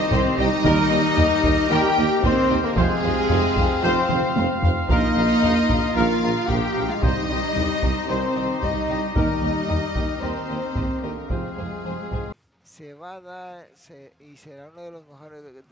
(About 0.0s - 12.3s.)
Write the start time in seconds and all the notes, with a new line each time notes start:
Already playing: G3 A#3 D#4 G4 C5 D#5
0.11 C2 D#3 C4 C5 D#5 G5, taiko
0.37 C2 G3 D#4 D#5 G5
0.64 D#2 D#3 G3 A#4 D#5 G5, taiko
0.91 D#2 D#5 G5
1.17 D#2 D#5 G5, taiko low
1.43 D#2 D#5 G5, taiko
1.69 D#2 D#3 G3 A#3 G4 A#4 D#5 G5
1.97 D#2 D#5 G5
2.23 D#2 D#3 C4 C5 D#5 G5, taiko
2.50 D#2 D#5 G5
2.64 D3 A#3 A#4
2.76 F1 F2 C3 F3 G#3 C4 F4 G#4 C5 F5, taiko
3.03 F1 F2 C5 F5
3.29 F1 F2 C5 F5, taiko low
3.56 F1 F2 C5 F5, taiko
3.82 F1 F2 C3 F3 C4 C5 F5
4.09 F1 F2 C5 F5, taiko mid
4.36 F1 F2 C5 F5, taiko high
4.63 F1 F2 C5 F5, taiko low
4.88 A#1 D#3 F3 A#3 D#4 A#4 D#5 F5, taiko
5.16 A#1 A#4 F5
5.43 A#1 A#4 F5, taiko low
5.69 A#1 A#4 F5, taiko
5.95 A#1 D#3 F3 A#3 F4 A#4 F5
6.22 A#1 A#4 F5
6.47 A#1 A#3 G4 F5 G5, taiko
6.51 A#4
6.76 A#1 A#4 F5
6.87 G#3 F4 F5
7.02 C2 D#3 G3 D#4 G4 C5 D#5, taiko
7.29 C2 G4 D#5
7.56 C2 G4 D#5, taiko low
7.83 C2 G4 D#5, taiko
8.08 C2 D#3 G3 C4 G4 C5 D#5
8.36 C2 G4 D#5
8.60 C2 G3 D#4 G4 D#5, taiko
8.89 C2 G4 D#5
9.15 D#2 D#3 G3 D#4 G4 A#4 D#5, taiko
9.42 D#2 G4 D#5
9.69 D#2 G4 D#5, taiko low
9.95 D#2 G4 D#5, taiko
10.21 D#2 D#3 G3 C4 G4 A#4 C5 D#5
10.48 D#2 G4 D#5
10.75 D#2 G4 D#5, taiko
11.03 D#2 D3 A#3 G4 A#4 D#5
11.28 F1 F2 C3 F3 G#3 C4 F4 G#4 C5 F5, taiko
11.57 F1 F2 G#4 C5
11.85 F1 F2 G#4 C5
12.12 F1 F2 G#4 C5, taiko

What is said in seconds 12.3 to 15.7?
Se va a dar y será uno de los mejores